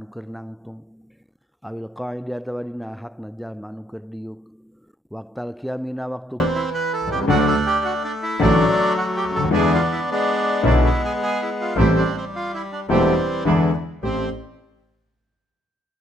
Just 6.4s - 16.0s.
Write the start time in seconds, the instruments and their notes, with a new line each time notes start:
Already playing: bandoneon E3 C4
6.56 bandoneon E4
6.74 bandoneon B4
6.93 bandoneon A4
7.00 double bass C2
7.07 grand piano B1
7.11 grand piano C2, bandoneon G4
7.21 grand piano C#2
7.28 double bass D2, grand piano D2 D3 F#3 A3 F#4, bandoneon A3 D4 F#4
7.48 bandoneon A4
7.67 bandoneon G4
7.85 bandoneon F#4
8.04 bandoneon D4
8.23 bandoneon E4
8.39 grand piano A1 A2 D3 F#3 A3 F#4, double bass A1, bandoneon F#3 A3 D4 F#4
8.98 bandoneon F#4
9.17 bandoneon G4
9.24 double bass D2
9.30 grand piano C#2
9.36 grand piano D2, bandoneon A4
9.44 grand piano D#2
9.51 grand piano E2 D3 E3 G#3 B3 E4, double bass E2, bandoneon G#3 B3 D4 E4 G#4
9.74 bandoneon F4
9.92 bandoneon E4
10.11 bandoneon G#3 B3 D4
10.63 grand piano B1 B2 D3 G#3 B3 E4, double bass B1, bandoneon G#3 B3 D4 E4
10.86 bandoneon E4
11.05 bandoneon G#4
11.23 bandoneon G#4
11.42 bandoneon E4
11.61 bandoneon F4
11.76 grand piano A1 A2 C3 G3 A3 E4, double bass A1, bandoneon G3 A3 C4 E4 G4
11.98 bandoneon D4
12.17 bandoneon C4
12.36 bandoneon F4
12.54 bandoneon E4
12.72 bandoneon D4
12.89 grand piano E1 E2 C3 G3 A3 E4, double bass E1, bandoneon E3 G3 A3 C4 G4
12.93 bandoneon C4
13.45 grand piano E2 D3 E3 G#3 B3 E4, double bass E2, bandoneon G#3 D4 E4
14.02 double bass A1, grand piano A1 A3 C4 G4, bandoneon A3 C4 G4